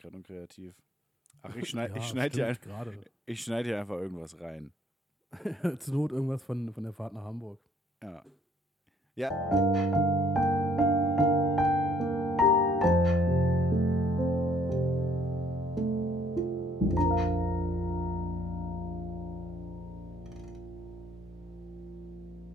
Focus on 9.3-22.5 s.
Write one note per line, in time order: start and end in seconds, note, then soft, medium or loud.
9.30 9.48 F2 medium
9.30 9.48 F3 soft
9.30 9.53 A3 soft
9.30 9.53 C5 soft
9.30 9.53 D5 medium
9.30 9.54 D#5 medium
9.30 9.51 F5 medium
9.30 9.53 G5 medium
9.30 9.54 A5 medium
9.51 12.78 G2 soft
9.51 11.15 A#4 soft
9.51 9.91 F5 medium
9.93 11.17 D3 soft
9.93 10.37 F5 medium
10.36 11.96 A#3 soft
10.36 10.78 G5 medium
10.78 12.36 D4 soft
10.78 11.16 F5 medium
11.18 12.78 D3 soft
11.18 12.78 A#4 soft
11.18 11.60 F5 medium
11.58 12.42 G5 medium
12.00 12.79 A#3 soft
12.39 12.81 G4 soft
12.39 12.82 A#5 medium
12.81 16.85 F2 soft
12.81 15.73 C5 soft
12.81 15.72 A5 medium
13.27 14.68 C3 soft
13.72 15.73 A3 soft
14.18 16.32 C4 soft
14.69 16.93 C3 soft
15.77 16.93 A3 soft
16.36 16.94 F4 soft
16.81 20.20 A#1 soft
16.87 20.26 F2 soft
16.93 20.32 F3 soft
16.97 20.38 D4 soft
16.97 20.36 A#5 soft
17.05 20.44 A#4 soft
17.11 20.50 F5 soft